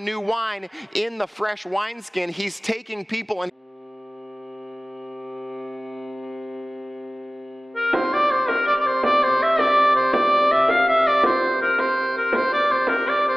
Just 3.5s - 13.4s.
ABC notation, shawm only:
X:1
M:6/8
L:1/16
Q:3/8=109
K:Cmix
V:1 name="Shawm"
z12 | z12 | z12 | z8 z2 B2 |
c2 d2 c2 B2 d3/2 d/2 c2 | d2 c2 e2 d4 c2 | d4 e2 f2 e2 d2 | c4 B2 c4 B2 |
c2 d2 c2 B2 d2 c2 |]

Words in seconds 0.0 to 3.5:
new wine in the fresh wineskin, he's taking people and